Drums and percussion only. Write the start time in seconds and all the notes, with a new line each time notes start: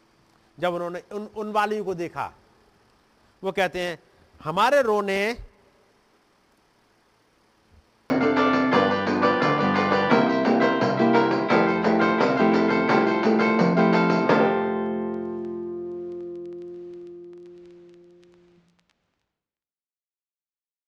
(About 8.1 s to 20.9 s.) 8.21 pandeiro
8.37 pandeiro
8.53 pandeiro
8.73 pandeiro
8.91 pandeiro
9.07 pandeiro
9.23 pandeiro
9.42 pandeiro
9.60 pandeiro
9.76 pandeiro
9.92 pandeiro
10.11 pandeiro
10.29 pandeiro
10.45 pandeiro
10.62 pandeiro
10.81 pandeiro
10.99 pandeiro
11.14 pandeiro
11.31 pandeiro
11.50 pandeiro
11.69 pandeiro
11.84 pandeiro
12.01 pandeiro
12.20 pandeiro
12.37 pandeiro
12.54 pandeiro
12.70 pandeiro
12.89 pandeiro
13.07 pandeiro
13.23 pandeiro
13.39 pandeiro
13.59 pandeiro
13.77 pandeiro
13.93 pandeiro
14.10 pandeiro
14.29 pandeiro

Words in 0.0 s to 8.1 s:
जब उन्होंने उन उन वाली को देखा, वो कहते हैं, हमारे रोने